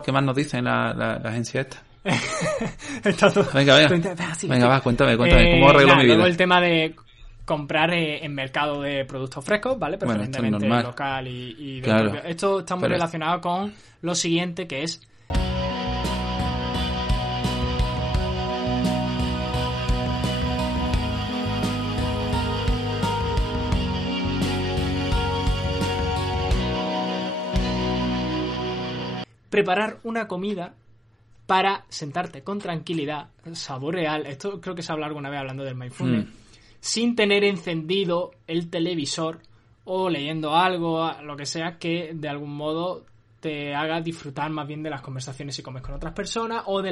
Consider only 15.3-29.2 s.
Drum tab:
CC |----------------|----------------|----------------|----------------|
TB |x---x-x-x-x-x-x-|x---x-x-x-x-x-x-|x---x-x-x-x-x-x-|x---x-x-x-x-x-x-|
SD |----o-------o---|----o-------o---|----o-------o---|----o-------o---|
FT |o-----o-o----o-o|o-----o-o--o-o-o|o-----o-o----o-o|o-----o-o--o-o-o|
BD |o---------o---o-|o---------o-----|o---------o---o-|o-------o-o-----|

CC |------x---------|
TB |----------------|
SD |o---------------|
FT |----------------|
BD |o-----o---------|